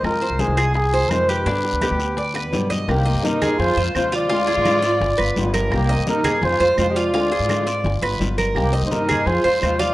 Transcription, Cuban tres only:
\new Staff \with { instrumentName = "Cuban tres" } { \time 4/4 \key c \minor \tempo 4 = 169 ees''8 c''4 aes'4 c''4 g'8 | d'4 g'4 d''8 b'4 ees''8 | r8 ees''4 aes'4 c''4 f'8 | f'8 aes'4 d''4 b'4 bes'8~ |
bes'8 ees''4 aes'4 c''4 f'8 | f'8 aes'4 d''4 b'4 bes'8~ | bes'8 ees''4 aes'4 c''4 f'8 | }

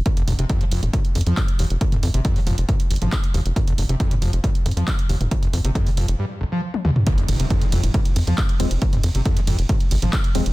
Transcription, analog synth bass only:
\new Staff \with { instrumentName = "Analog synth bass" } { \clef bass \time 4/4 \key f \minor \tempo 4 = 137 r8 f,,16 f,,16 r8 f,,16 f,,16 r8 f,16 f,16 r8 f,,16 f,,16 | r8 f,16 g,,16 r8 f,,16 f,,16 r8 aes,,16 aes,,16 r8 f,,16 f,,16 | r8 f,,16 f,,16 r8 f,,16 f,,16 r8 f,16 f,16 r8 f,,16 f,,16 | r8 f,16 g,,16 r8 f,,16 f,,16 r2 |
r8 f,,16 f,,16 r8 f,,16 f,,16 r8 f,16 f,16 r8 f,,16 f,,16 | r8 f,16 g,,16 r8 f,,16 f,,16 r8 aes,,16 aes,,16 r8 f,,16 f,,16 | }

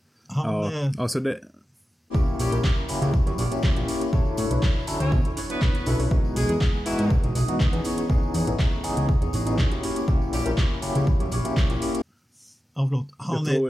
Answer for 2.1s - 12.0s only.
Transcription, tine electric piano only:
\new Staff \with { instrumentName = "Tine electric piano" } { \time 4/4 \key fis \dorian \tempo 4 = 121 <ais cis' e' g'>8. <ais cis' e' ais'>8. <fis ais cis' e' g'>8 r16 <fis ais cis' e' g'>16 r16 <fis ais cis' e' g'>8 <ais cis' e' g'>8. | <fis d' e' a' cis''>8. <fis d' e' b' cis''>8. <fis cis' d' e' a'>8 r16 <fis cis' d' e' a'>16 r16 <fis d' e' cis''>8. <fis cis' d' e' a'>8 | <e gis b dis' fis'>8. <e gis b dis' gis'>8. <e gis b dis' fis'>8 r16 <e gis b dis' fis'>16 r16 <e gis b dis' fis'>8 <e b cis' dis' gis'>8. | <e b cis' dis' gis'>8. <e a b cis' dis'>8. <e b cis' dis' gis'>8 r16 <e b cis' dis' gis'>16 r16 <e b cis' dis' gis'>8 <fis ais cis' e' g'>8. |
<ais cis' e' g'>8. <ais cis' e' ais'>8. <fis ais cis' e' g'>8 r16 <fis ais cis' e' g'>16 r16 <fis ais cis' e' g'>8 <ais cis' e' g'>8. | }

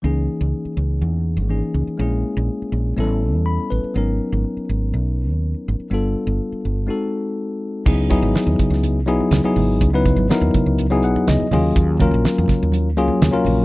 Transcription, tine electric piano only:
\new Staff \with { instrumentName = "Tine electric piano" } { \time 4/4 \key cis \dorian \tempo 4 = 123 << { r1 | r2. b''8 b'8 | r1 | r1 |
r1 | r2 r8 fis''8 dis''4 | r1 | } \\ { <e ais cis' dis' gis'>2. <e ais cis' dis' gis'>4 | <gis ais cis' e' gis'>2 <g b cis' e' a'>2 | <fis b cis' dis' ais'>1 | <g b d' f' a'>2 <gis bis dis' fis' a'>2 |
<fis b dis' e' gis'>8 <fis b dis' e' gis'>4.~ <fis b dis' e' gis'>16 r16 <fis b dis' e' gis'>8. <fis b dis' e' gis'>8.~ | <fis b dis' e' gis'>16 <fis b dis' e' b'>8. <fis b dis' e' ais'>4~ <fis b dis' e' ais'>16 <fis b dis' e' gis'>4~ <fis b dis' e' gis'>16 <fis ais cis' eis' gis'>8~ | <fis ais cis' eis' gis'>8 <fis ais cis' eis' ais'>4.~ <fis ais cis' eis' ais'>16 r16 <fis ais cis' eis' gis'>8. <fis ais cis' eis' ais'>8. | } >> }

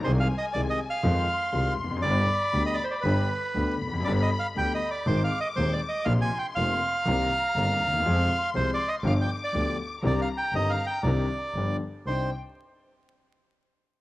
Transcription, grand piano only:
\new Staff \with { instrumentName = "Grand piano" } { \clef bass \time 4/4 \key c \minor \tempo 4 = 120 <c, c ees aes c' aes'>8 r8 <c, c ees aes c' aes'>8 r8 <f, ees f aes c' f'>8 r8 <c, c ees aes c' f'>8 r32 e,32 f,32 fis,32 | <g,, g, d g b g'>8 r8 <d, d g b g'>8 r8 <g,, g, d g b g'>8 r8 <d, d g b g'>8 r32 e,32 f,32 fis,32 | <g,, g, d g b g'>8 r8 <d, d g b g'>8 r8 <aes,, aes, ees aes c' aes'>8 r8 <ees,, ees, ees aes c' aes'>8 r8 | <bes,, bes, c f bes f'>8 r8 <f,, f, c f bes f'>8 r8 <c, c ees bes c' g'>8 r8 <g,, g, ees bes c' g'>8 r32 d,32 ees,32 e,32 |
<f, f aes c' aes'>8 r8 <c, c f aes c' aes'>8 r8 <g,, g, f b d' g'>8 r8 <d, d f b d' g'>8 r8 | <c, c ees c' d' g'>8 r8 <g,, g, ees c' d' g'>8 r8 <c, c ees c' d' g'>8 r8 <g,, g, f b d' g'>8 r8 | <c, d' ees' c''>8 r2. r8 | }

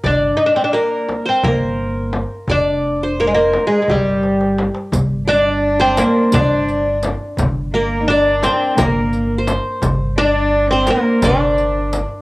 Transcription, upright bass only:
\new Staff \with { instrumentName = "Upright bass" } { \clef bass \time 7/8 \key g \minor \tempo 4 = 86 g,,8 r4. g,,4. | f,,2 g,,4. | g,,2 g,,4. | g,,2 g,,4. |
g,,2 g,,4. | }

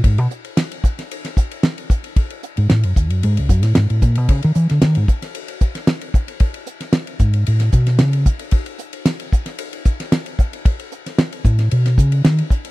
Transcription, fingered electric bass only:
\new Staff \with { instrumentName = "Fingered electric bass" } { \clef bass \time 4/4 \key gis \phrygian \tempo 4 = 113 gis,16 b,16 r2. r8 | r8. gis,16 a,16 fis,16 dis,16 fis,16 gis,16 cis,16 fis,16 a,16 gis,16 a,16 ais,16 b,16 | cis16 dis16 e16 d16 dis16 gis,16 r2 r8 | r4. gis,8 a,8 b,8 cis8 r8 |
r1 | r4. a,8 b,8 cis8 dis8 r8 | }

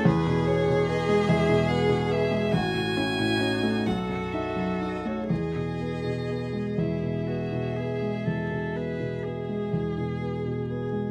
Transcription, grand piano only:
\new Staff \with { instrumentName = "Grand piano" } { \clef bass \time 12/8 \key e \major \tempo 4. = 42 e,16 b,16 b16 b,16 b16 gis16 e,16 b,16 b16 b,16 b16 gis16 a,,16 a,16 cis'16 a,16 cis'16 a16 b,,16 fis,16 dis'16 fis,16 dis'16 a16 | e,16 b,16 b16 b,16 b16 gis16 e,16 b,16 b16 b,16 b16 gis16 e,16 b,16 b16 b,16 b16 gis16 e,16 b,16 b16 b,16 b16 gis16 | }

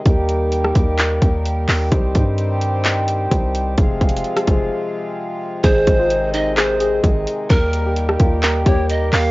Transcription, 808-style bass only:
\new Staff \with { instrumentName = "808-style bass" } { \clef bass \time 4/4 \key aes \major \tempo 4 = 129 ees,4. ees,4 ees,4 ees,8 | c,8 g,2~ g,8 c,4 | f,,8 f,,8 r8 f,,8 r2 | aes,,8 aes,,2~ aes,,8 aes,,8 r8 |
ees,4. ees,4 ees,4 ees,8 | }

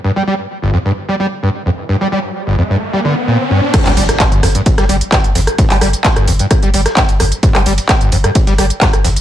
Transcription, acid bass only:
\new Staff \with { instrumentName = "Acid bass" } { \clef bass \time 4/4 \key f \mixolydian \tempo 4 = 130 g,16 g16 g16 r8 g,,16 f,16 g,16 r16 g16 g16 r16 g,16 r16 f,16 r16 | g,16 g16 g16 r8 g,,16 f,16 g,16 r16 g16 d16 r16 bes,16 r16 g,16 r16 | g,16 g16 g16 r8 g,,16 f,16 g,16 r16 g16 g16 r16 g,16 r16 f,16 r16 | g,16 g16 g16 r8 g,,16 f,16 g,16 r16 g16 g16 r16 g,16 r16 f,16 r16 |
g,16 g16 g16 r8 g,,16 f,16 g,16 r16 g16 g16 r16 g,16 r16 f,16 r16 | }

